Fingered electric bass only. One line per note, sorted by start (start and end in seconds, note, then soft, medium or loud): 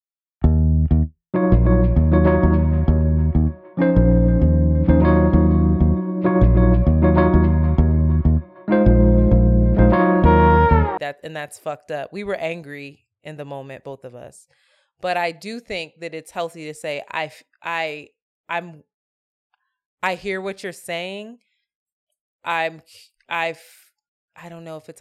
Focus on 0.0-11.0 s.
0.44 0.84 D#2 medium
0.91 1.01 D#2 medium
1.52 1.91 A#1 medium
1.96 2.37 D#2 medium
2.43 2.82 D#2 medium
2.88 3.28 D#2 medium
3.35 3.46 D#2 medium
3.96 4.35 A#1 medium
4.41 4.82 D#2 medium
4.89 5.27 D#2 medium
5.33 5.74 D#2 medium
5.80 5.91 D#2 medium
6.41 6.80 A#1 medium
6.86 7.27 D#2 medium
7.34 7.72 D#2 medium
7.78 8.19 D#2 medium
8.25 8.36 D#2 medium
8.86 9.25 A#1 medium
9.31 9.72 A#1 medium
9.78 9.89 A#1 medium
10.24 10.64 D#2 medium
10.71 10.81 D#2 medium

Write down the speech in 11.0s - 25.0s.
that and that's fucked up. We were angry in the moment, both of us. But I do think that it's healthy to say I I I'm I hear what you're saying. I'm I f- I don't know if it's